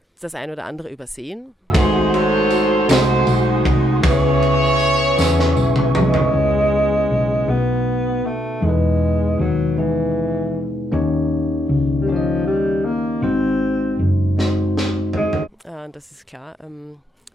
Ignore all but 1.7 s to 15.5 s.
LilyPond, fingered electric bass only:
\new Staff \with { instrumentName = "Fingered electric bass" } { \clef bass \time 6/8 \key cis \minor \tempo 4. = 52 gis,,4. bis,,8 b,,8 bis,,8 | cis,4. e,8 b,,8 bis,,8 | cis,4 b,,8 b,,4 r8 | e,4 dis,2 |
dis,4 cis,2 | gis,,4 fis,,2 | }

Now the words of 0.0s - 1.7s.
das eine oder andere übersehen,